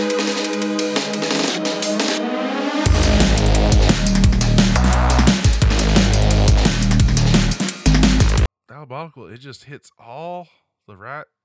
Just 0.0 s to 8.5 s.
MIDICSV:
0, 0, Header, 1, 8, 480
1, 0, Start_track
1, 0, Key_signature, 5, "minor"
1, 0, Tempo, 344828
1, 139, Time_signature, 4, 2, 24, 8
1, 11772, End_track
2, 0, Start_track
2, 0, Title_t, "Ambient pad"
2, 0, Program_c, 0, 92
2, 0, Note_on_c, 0, 63, 72
2, 0, Note_on_c, 0, 71, 91
2, 0, Note_on_c, 0, 80, 73
2, 3019, Note_off_c, 0, 63, 0
2, 3019, Note_off_c, 0, 71, 0
2, 3019, Note_off_c, 0, 80, 0
2, 11772, End_track
3, 0, Start_track
3, 0, Title_t, "Synth drone"
3, 0, Program_c, 1, 95
3, 0, Note_on_c, 1, 56, 81
3, 0, Note_on_c, 1, 63, 75
3, 0, Note_on_c, 1, 68, 72
3, 139, Note_on_c, 1, 75, 90
3, 3923, Note_off_c, 1, 56, 0
3, 3923, Note_off_c, 1, 63, 0
3, 3923, Note_off_c, 1, 68, 0
3, 3964, Note_off_c, 1, 75, 0
3, 11772, End_track
4, 0, Start_track
4, 0, Title_t, "Detuned saw bass"
4, 0, Program_c, 2, 39
4, 3978, Note_on_c, 2, 32, 100
4, 5159, Note_off_c, 2, 32, 0
4, 5179, Note_on_c, 2, 32, 97
4, 5399, Note_off_c, 2, 32, 0
4, 6618, Note_on_c, 2, 35, 98
4, 7319, Note_off_c, 2, 35, 0
4, 7819, Note_on_c, 2, 32, 99
4, 9000, Note_off_c, 2, 32, 0
4, 9019, Note_on_c, 2, 32, 101
4, 9240, Note_off_c, 2, 32, 0
4, 11418, Note_on_c, 2, 32, 99
4, 11639, Note_off_c, 2, 32, 0
4, 11658, Note_on_c, 2, 32, 100
4, 11772, Note_off_c, 2, 32, 0
4, 11772, End_track
5, 0, Start_track
5, 0, Title_t, "Wobble bass"
5, 0, Program_c, 3, 39
5, 5418, Note_on_c, 3, 27, 97
5, 6599, Note_off_c, 3, 27, 0
5, 9258, Note_on_c, 3, 27, 97
5, 10439, Note_off_c, 3, 27, 0
5, 10938, Note_on_c, 3, 32, 102
5, 11399, Note_off_c, 3, 32, 0
5, 11772, End_track
6, 0, Start_track
6, 0, Title_t, "Riser"
6, 0, Program_c, 4, 103
6, 139, Note_on_c, 4, 60, 76
6, 3979, Note_off_c, 4, 60, 0
6, 11772, End_track
7, 0, Start_track
7, 0, Title_t, "Sub drop"
7, 0, Program_c, 5, 103
7, 3979, Note_on_c, 5, 60, 76
7, 5899, Note_off_c, 5, 60, 0
7, 11772, End_track
8, 0, Start_track
8, 0, Title_t, "Drums"
8, 139, Note_on_c, 9, 51, 83
8, 259, Note_on_c, 9, 38, 59
8, 278, Note_off_c, 9, 51, 0
8, 379, Note_off_c, 9, 38, 0
8, 379, Note_on_c, 9, 38, 42
8, 379, Note_on_c, 9, 51, 67
8, 498, Note_off_c, 9, 38, 0
8, 498, Note_on_c, 9, 38, 39
8, 518, Note_off_c, 9, 51, 0
8, 619, Note_on_c, 9, 51, 85
8, 638, Note_off_c, 9, 38, 0
8, 738, Note_off_c, 9, 51, 0
8, 738, Note_on_c, 9, 51, 42
8, 859, Note_off_c, 9, 51, 0
8, 859, Note_on_c, 9, 51, 65
8, 998, Note_off_c, 9, 51, 0
8, 1098, Note_on_c, 9, 51, 85
8, 1238, Note_off_c, 9, 51, 0
8, 1339, Note_on_c, 9, 38, 102
8, 1339, Note_on_c, 9, 51, 78
8, 1459, Note_off_c, 9, 51, 0
8, 1459, Note_on_c, 9, 51, 38
8, 1478, Note_off_c, 9, 38, 0
8, 1579, Note_off_c, 9, 51, 0
8, 1579, Note_on_c, 9, 51, 86
8, 1699, Note_on_c, 9, 38, 49
8, 1718, Note_off_c, 9, 51, 0
8, 1819, Note_off_c, 9, 38, 0
8, 1819, Note_on_c, 9, 38, 86
8, 1819, Note_on_c, 9, 51, 66
8, 1879, Note_off_c, 9, 38, 0
8, 1879, Note_off_c, 9, 51, 0
8, 1879, Note_on_c, 9, 38, 85
8, 1879, Note_on_c, 9, 51, 67
8, 1939, Note_off_c, 9, 38, 0
8, 1939, Note_off_c, 9, 51, 0
8, 1939, Note_on_c, 9, 38, 87
8, 1939, Note_on_c, 9, 51, 65
8, 1998, Note_off_c, 9, 38, 0
8, 1998, Note_off_c, 9, 51, 0
8, 1998, Note_on_c, 9, 38, 87
8, 1998, Note_on_c, 9, 51, 65
8, 2058, Note_off_c, 9, 38, 0
8, 2058, Note_off_c, 9, 51, 0
8, 2058, Note_on_c, 9, 38, 99
8, 2058, Note_on_c, 9, 51, 75
8, 2197, Note_off_c, 9, 38, 0
8, 2197, Note_off_c, 9, 51, 0
8, 2298, Note_on_c, 9, 38, 41
8, 2298, Note_on_c, 9, 51, 67
8, 2438, Note_off_c, 9, 38, 0
8, 2438, Note_off_c, 9, 51, 0
8, 2538, Note_on_c, 9, 46, 80
8, 2678, Note_off_c, 9, 46, 0
8, 2778, Note_on_c, 9, 38, 102
8, 2778, Note_on_c, 9, 51, 76
8, 2898, Note_off_c, 9, 38, 0
8, 2898, Note_off_c, 9, 51, 0
8, 2898, Note_on_c, 9, 38, 104
8, 2898, Note_on_c, 9, 51, 80
8, 3038, Note_off_c, 9, 38, 0
8, 3038, Note_off_c, 9, 51, 0
8, 3978, Note_on_c, 9, 36, 125
8, 3979, Note_on_c, 9, 42, 97
8, 3979, Note_on_c, 9, 49, 106
8, 3979, Note_on_c, 9, 51, 86
8, 4099, Note_on_c, 9, 38, 61
8, 4099, Note_on_c, 9, 40, 35
8, 4118, Note_off_c, 9, 36, 0
8, 4118, Note_off_c, 9, 42, 0
8, 4118, Note_off_c, 9, 49, 0
8, 4118, Note_off_c, 9, 51, 0
8, 4219, Note_off_c, 9, 38, 0
8, 4219, Note_on_c, 9, 38, 42
8, 4219, Note_on_c, 9, 42, 70
8, 4219, Note_on_c, 9, 51, 71
8, 4219, Note_on_c, 9, 54, 62
8, 4238, Note_off_c, 9, 40, 0
8, 4339, Note_off_c, 9, 38, 0
8, 4339, Note_on_c, 9, 38, 43
8, 4358, Note_off_c, 9, 42, 0
8, 4358, Note_off_c, 9, 51, 0
8, 4358, Note_off_c, 9, 54, 0
8, 4459, Note_off_c, 9, 38, 0
8, 4459, Note_on_c, 9, 38, 122
8, 4459, Note_on_c, 9, 42, 101
8, 4459, Note_on_c, 9, 51, 89
8, 4579, Note_off_c, 9, 51, 0
8, 4579, Note_on_c, 9, 51, 44
8, 4598, Note_off_c, 9, 38, 0
8, 4598, Note_off_c, 9, 42, 0
8, 4699, Note_off_c, 9, 51, 0
8, 4699, Note_on_c, 9, 42, 71
8, 4699, Note_on_c, 9, 51, 70
8, 4699, Note_on_c, 9, 54, 60
8, 4819, Note_off_c, 9, 42, 0
8, 4819, Note_on_c, 9, 42, 39
8, 4838, Note_off_c, 9, 51, 0
8, 4838, Note_off_c, 9, 54, 0
8, 4939, Note_off_c, 9, 42, 0
8, 4939, Note_on_c, 9, 42, 99
8, 4939, Note_on_c, 9, 51, 91
8, 5078, Note_off_c, 9, 42, 0
8, 5078, Note_off_c, 9, 51, 0
8, 5179, Note_on_c, 9, 36, 104
8, 5179, Note_on_c, 9, 42, 72
8, 5179, Note_on_c, 9, 51, 71
8, 5179, Note_on_c, 9, 54, 62
8, 5299, Note_on_c, 9, 38, 38
8, 5318, Note_off_c, 9, 36, 0
8, 5318, Note_off_c, 9, 42, 0
8, 5318, Note_off_c, 9, 51, 0
8, 5318, Note_off_c, 9, 54, 0
8, 5418, Note_off_c, 9, 38, 0
8, 5418, Note_on_c, 9, 38, 115
8, 5418, Note_on_c, 9, 51, 90
8, 5419, Note_off_c, 9, 38, 0
8, 5419, Note_on_c, 9, 38, 125
8, 5419, Note_on_c, 9, 42, 101
8, 5539, Note_off_c, 9, 38, 0
8, 5539, Note_on_c, 9, 38, 50
8, 5557, Note_off_c, 9, 51, 0
8, 5558, Note_off_c, 9, 42, 0
8, 5658, Note_on_c, 9, 51, 71
8, 5659, Note_on_c, 9, 42, 71
8, 5659, Note_on_c, 9, 54, 63
8, 5678, Note_off_c, 9, 38, 0
8, 5779, Note_off_c, 9, 42, 0
8, 5779, Note_off_c, 9, 54, 0
8, 5779, Note_on_c, 9, 40, 36
8, 5779, Note_on_c, 9, 42, 39
8, 5779, Note_on_c, 9, 54, 27
8, 5798, Note_off_c, 9, 51, 0
8, 5898, Note_on_c, 9, 36, 127
8, 5898, Note_on_c, 9, 51, 89
8, 5899, Note_off_c, 9, 42, 0
8, 5899, Note_on_c, 9, 42, 94
8, 5918, Note_off_c, 9, 40, 0
8, 5918, Note_off_c, 9, 54, 0
8, 6019, Note_on_c, 9, 40, 36
8, 6038, Note_off_c, 9, 36, 0
8, 6038, Note_off_c, 9, 42, 0
8, 6038, Note_off_c, 9, 51, 0
8, 6139, Note_on_c, 9, 38, 44
8, 6139, Note_on_c, 9, 42, 68
8, 6139, Note_on_c, 9, 51, 71
8, 6139, Note_on_c, 9, 54, 59
8, 6158, Note_off_c, 9, 40, 0
8, 6278, Note_off_c, 9, 38, 0
8, 6278, Note_off_c, 9, 42, 0
8, 6278, Note_off_c, 9, 51, 0
8, 6278, Note_off_c, 9, 54, 0
8, 6378, Note_on_c, 9, 38, 120
8, 6378, Note_on_c, 9, 46, 80
8, 6379, Note_off_c, 9, 38, 0
8, 6379, Note_on_c, 9, 38, 127
8, 6379, Note_on_c, 9, 42, 95
8, 6517, Note_off_c, 9, 46, 0
8, 6518, Note_off_c, 9, 38, 0
8, 6518, Note_off_c, 9, 42, 0
8, 6618, Note_on_c, 9, 51, 70
8, 6619, Note_on_c, 9, 46, 80
8, 6619, Note_on_c, 9, 54, 59
8, 6738, Note_off_c, 9, 51, 0
8, 6738, Note_on_c, 9, 51, 46
8, 6739, Note_on_c, 9, 38, 39
8, 6739, Note_on_c, 9, 42, 38
8, 6758, Note_off_c, 9, 46, 0
8, 6758, Note_off_c, 9, 54, 0
8, 6859, Note_off_c, 9, 42, 0
8, 6859, Note_off_c, 9, 51, 0
8, 6859, Note_on_c, 9, 42, 95
8, 6859, Note_on_c, 9, 51, 92
8, 6878, Note_off_c, 9, 38, 0
8, 6998, Note_off_c, 9, 42, 0
8, 6998, Note_off_c, 9, 51, 0
8, 7099, Note_on_c, 9, 38, 42
8, 7099, Note_on_c, 9, 42, 71
8, 7099, Note_on_c, 9, 51, 70
8, 7099, Note_on_c, 9, 54, 60
8, 7219, Note_on_c, 9, 40, 59
8, 7238, Note_off_c, 9, 38, 0
8, 7238, Note_off_c, 9, 42, 0
8, 7238, Note_off_c, 9, 51, 0
8, 7238, Note_off_c, 9, 54, 0
8, 7338, Note_on_c, 9, 38, 121
8, 7338, Note_on_c, 9, 51, 91
8, 7339, Note_off_c, 9, 38, 0
8, 7339, Note_on_c, 9, 38, 127
8, 7339, Note_on_c, 9, 42, 99
8, 7358, Note_off_c, 9, 40, 0
8, 7477, Note_off_c, 9, 51, 0
8, 7478, Note_off_c, 9, 38, 0
8, 7478, Note_off_c, 9, 42, 0
8, 7578, Note_on_c, 9, 38, 58
8, 7578, Note_on_c, 9, 51, 69
8, 7579, Note_on_c, 9, 36, 111
8, 7579, Note_on_c, 9, 42, 71
8, 7579, Note_on_c, 9, 54, 60
8, 7699, Note_off_c, 9, 42, 0
8, 7699, Note_off_c, 9, 54, 0
8, 7699, Note_on_c, 9, 42, 38
8, 7699, Note_on_c, 9, 54, 27
8, 7718, Note_off_c, 9, 36, 0
8, 7718, Note_off_c, 9, 38, 0
8, 7718, Note_off_c, 9, 51, 0
8, 7818, Note_on_c, 9, 51, 87
8, 7819, Note_off_c, 9, 42, 0
8, 7819, Note_on_c, 9, 36, 127
8, 7819, Note_on_c, 9, 42, 92
8, 7838, Note_off_c, 9, 54, 0
8, 7939, Note_on_c, 9, 38, 62
8, 7939, Note_on_c, 9, 40, 34
8, 7958, Note_off_c, 9, 36, 0
8, 7958, Note_off_c, 9, 42, 0
8, 7958, Note_off_c, 9, 51, 0
8, 8059, Note_off_c, 9, 38, 0
8, 8059, Note_on_c, 9, 38, 42
8, 8059, Note_on_c, 9, 42, 66
8, 8059, Note_on_c, 9, 51, 71
8, 8059, Note_on_c, 9, 54, 58
8, 8078, Note_off_c, 9, 40, 0
8, 8178, Note_off_c, 9, 38, 0
8, 8178, Note_on_c, 9, 38, 43
8, 8198, Note_off_c, 9, 42, 0
8, 8198, Note_off_c, 9, 51, 0
8, 8198, Note_off_c, 9, 54, 0
8, 8298, Note_off_c, 9, 38, 0
8, 8298, Note_on_c, 9, 38, 119
8, 8298, Note_on_c, 9, 51, 88
8, 8299, Note_off_c, 9, 38, 0
8, 8299, Note_on_c, 9, 38, 127
8, 8299, Note_on_c, 9, 42, 91
8, 8418, Note_off_c, 9, 51, 0
8, 8418, Note_on_c, 9, 51, 46
8, 8438, Note_off_c, 9, 38, 0
8, 8438, Note_off_c, 9, 42, 0
8, 8538, Note_off_c, 9, 51, 0
8, 8538, Note_on_c, 9, 51, 69
8, 8539, Note_on_c, 9, 42, 65
8, 8539, Note_on_c, 9, 54, 58
8, 8659, Note_off_c, 9, 42, 0
8, 8659, Note_on_c, 9, 42, 38
8, 8678, Note_off_c, 9, 51, 0
8, 8678, Note_off_c, 9, 54, 0
8, 8778, Note_on_c, 9, 51, 92
8, 8779, Note_off_c, 9, 42, 0
8, 8779, Note_on_c, 9, 42, 90
8, 8918, Note_off_c, 9, 42, 0
8, 8918, Note_off_c, 9, 51, 0
8, 9019, Note_on_c, 9, 36, 113
8, 9019, Note_on_c, 9, 42, 67
8, 9019, Note_on_c, 9, 51, 69
8, 9019, Note_on_c, 9, 54, 58
8, 9139, Note_on_c, 9, 38, 39
8, 9158, Note_off_c, 9, 36, 0
8, 9158, Note_off_c, 9, 42, 0
8, 9158, Note_off_c, 9, 51, 0
8, 9158, Note_off_c, 9, 54, 0
8, 9258, Note_off_c, 9, 38, 0
8, 9258, Note_on_c, 9, 38, 127
8, 9258, Note_on_c, 9, 42, 97
8, 9258, Note_on_c, 9, 51, 92
8, 9379, Note_off_c, 9, 38, 0
8, 9379, Note_on_c, 9, 38, 52
8, 9398, Note_off_c, 9, 42, 0
8, 9398, Note_off_c, 9, 51, 0
8, 9499, Note_on_c, 9, 42, 66
8, 9499, Note_on_c, 9, 51, 72
8, 9499, Note_on_c, 9, 54, 58
8, 9518, Note_off_c, 9, 38, 0
8, 9619, Note_off_c, 9, 42, 0
8, 9619, Note_off_c, 9, 54, 0
8, 9619, Note_on_c, 9, 40, 34
8, 9619, Note_on_c, 9, 42, 36
8, 9619, Note_on_c, 9, 54, 27
8, 9638, Note_off_c, 9, 51, 0
8, 9739, Note_off_c, 9, 42, 0
8, 9739, Note_on_c, 9, 36, 127
8, 9739, Note_on_c, 9, 42, 93
8, 9739, Note_on_c, 9, 51, 88
8, 9758, Note_off_c, 9, 40, 0
8, 9758, Note_off_c, 9, 54, 0
8, 9859, Note_on_c, 9, 40, 33
8, 9878, Note_off_c, 9, 36, 0
8, 9878, Note_off_c, 9, 42, 0
8, 9878, Note_off_c, 9, 51, 0
8, 9979, Note_on_c, 9, 38, 38
8, 9979, Note_on_c, 9, 42, 64
8, 9979, Note_on_c, 9, 51, 65
8, 9979, Note_on_c, 9, 54, 61
8, 9998, Note_off_c, 9, 40, 0
8, 10099, Note_off_c, 9, 38, 0
8, 10099, Note_on_c, 9, 38, 38
8, 10118, Note_off_c, 9, 42, 0
8, 10118, Note_off_c, 9, 51, 0
8, 10118, Note_off_c, 9, 54, 0
8, 10218, Note_off_c, 9, 38, 0
8, 10218, Note_on_c, 9, 38, 107
8, 10218, Note_on_c, 9, 51, 83
8, 10219, Note_off_c, 9, 38, 0
8, 10219, Note_on_c, 9, 38, 123
8, 10219, Note_on_c, 9, 42, 91
8, 10338, Note_off_c, 9, 51, 0
8, 10338, Note_on_c, 9, 51, 40
8, 10358, Note_off_c, 9, 38, 0
8, 10358, Note_off_c, 9, 42, 0
8, 10458, Note_off_c, 9, 51, 0
8, 10458, Note_on_c, 9, 51, 64
8, 10459, Note_on_c, 9, 46, 84
8, 10459, Note_on_c, 9, 54, 60
8, 10578, Note_on_c, 9, 38, 39
8, 10578, Note_on_c, 9, 42, 36
8, 10597, Note_off_c, 9, 51, 0
8, 10598, Note_off_c, 9, 46, 0
8, 10598, Note_off_c, 9, 54, 0
8, 10698, Note_on_c, 9, 51, 91
8, 10699, Note_off_c, 9, 42, 0
8, 10699, Note_on_c, 9, 42, 90
8, 10718, Note_off_c, 9, 38, 0
8, 10837, Note_off_c, 9, 51, 0
8, 10838, Note_off_c, 9, 42, 0
8, 10938, Note_on_c, 9, 38, 44
8, 10938, Note_on_c, 9, 51, 71
8, 10939, Note_on_c, 9, 42, 65
8, 10939, Note_on_c, 9, 54, 59
8, 11059, Note_on_c, 9, 40, 56
8, 11077, Note_off_c, 9, 38, 0
8, 11077, Note_off_c, 9, 51, 0
8, 11078, Note_off_c, 9, 42, 0
8, 11078, Note_off_c, 9, 54, 0
8, 11178, Note_on_c, 9, 38, 120
8, 11178, Note_on_c, 9, 51, 87
8, 11179, Note_off_c, 9, 38, 0
8, 11179, Note_on_c, 9, 38, 127
8, 11179, Note_on_c, 9, 42, 90
8, 11198, Note_off_c, 9, 40, 0
8, 11318, Note_off_c, 9, 38, 0
8, 11318, Note_off_c, 9, 42, 0
8, 11318, Note_off_c, 9, 51, 0
8, 11418, Note_on_c, 9, 36, 108
8, 11419, Note_on_c, 9, 38, 57
8, 11419, Note_on_c, 9, 42, 66
8, 11419, Note_on_c, 9, 51, 71
8, 11419, Note_on_c, 9, 54, 60
8, 11539, Note_off_c, 9, 42, 0
8, 11539, Note_off_c, 9, 54, 0
8, 11539, Note_on_c, 9, 42, 36
8, 11539, Note_on_c, 9, 54, 27
8, 11558, Note_off_c, 9, 36, 0
8, 11558, Note_off_c, 9, 38, 0
8, 11558, Note_off_c, 9, 51, 0
8, 11658, Note_on_c, 9, 36, 124
8, 11659, Note_off_c, 9, 42, 0
8, 11659, Note_on_c, 9, 42, 92
8, 11659, Note_on_c, 9, 51, 90
8, 11678, Note_off_c, 9, 54, 0
8, 11772, Note_off_c, 9, 36, 0
8, 11772, Note_off_c, 9, 42, 0
8, 11772, Note_off_c, 9, 51, 0
8, 11772, End_track
0, 0, End_of_file